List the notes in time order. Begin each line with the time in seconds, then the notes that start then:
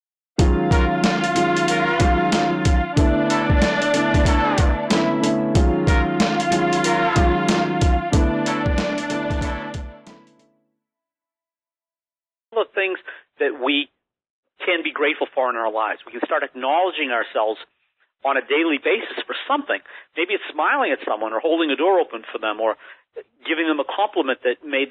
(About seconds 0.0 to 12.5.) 0.38 D#3 F#3 G#3 C#4 F4 F5, kick, closed hi-hat
0.71 F#3 F4 A#4, kick, closed hi-hat
1.04 snare, closed hi-hat
1.24 closed hi-hat
1.35 D#3 F#3 G#3 C#4 F4, closed hi-hat
1.57 closed hi-hat
1.68 F#3 F4 A#4, closed hi-hat
1.99 D#3 F#3 G#3 C#4 F4, kick, closed hi-hat
2.32 snare, closed hi-hat
2.65 kick, closed hi-hat
2.96 D3 A3 B3 D4 E4 D5, kick, closed hi-hat
3.30 F#3 E4 A4, closed hi-hat
3.50 kick
3.62 snare, closed hi-hat
3.82 closed hi-hat
3.93 D3 A3 B3 D4 E4, closed hi-hat
4.14 kick, closed hi-hat
4.25 F#3 E4 A4, kick, closed hi-hat
4.58 kick, closed hi-hat
4.90 D3 A3 B3 C#4 E4 E5, snare, closed hi-hat
5.22 D3 A3 B3 C#4 E4, closed hi-hat
5.54 D#3 F#3 G#3 C#4 F4 F5, kick, closed hi-hat
5.87 F#3 F4 A#4, kick, closed hi-hat
6.20 snare, closed hi-hat
6.40 closed hi-hat
6.51 D#3 F#3 G#3 C#4 F4, closed hi-hat
6.73 closed hi-hat
6.84 F#3 F4 A#4, closed hi-hat
7.15 D#3 F#3 G#3 C#4 F4, kick, closed hi-hat
7.48 snare, closed hi-hat
7.81 kick, closed hi-hat
8.12 D3 A3 B3 D4 E4 D5, kick, closed hi-hat
8.46 F#3 E4 A4, closed hi-hat
8.66 kick
8.78 snare, closed hi-hat
8.98 closed hi-hat
9.09 D3 A3 B3 D4 E4, closed hi-hat
9.30 kick, closed hi-hat
9.41 F#3 E4 A4, kick, closed hi-hat
9.74 kick, closed hi-hat
10.06 D3 A3 B3 C#4 E4 E5, snare, closed hi-hat
10.27 closed hi-hat
10.38 D3 A3 B3 C#4 E4, closed hi-hat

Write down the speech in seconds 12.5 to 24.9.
the things that we can be grateful for in our lives. We can start acknowledging ourselves on a daily basis for something. Maybe it's smiling at someone or holding a door open for them or giving them a compliment that made